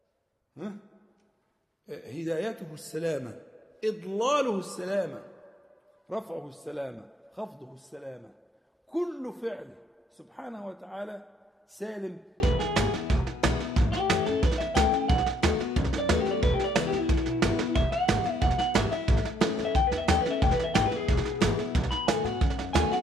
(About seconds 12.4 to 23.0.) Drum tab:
HH |----p-------p---|----p-------p---|----p-------p---|----p-------p---|
SD |o-o-o-o-o-o-o-o-|o-o-o-o-ooo-o-o-|ooo-o-o-ooo-o-o-|o-o-o-o-ooo-o-o-|
BD |o-------o-------|o-------o-------|o-------o-------|o-------o-------|

HH |----p-------p---|----p-------p---|----p-------p---|----p-------p---|
SD |o-o-o-o-ooo-o-o-|ooo-o-o-o-o-o-o-|ooo-o-o-ooo-o-o-|ooo-o-o-ooo-o-o-|
BD |o-------o-------|o-------o-------|o-------o-------|o-------o-------|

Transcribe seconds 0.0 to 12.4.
ها؟ هدايته السلامة إضلاله السلامة رفعه السلامة خفضه السلامة كل فعل سبحانه وتعالى سالم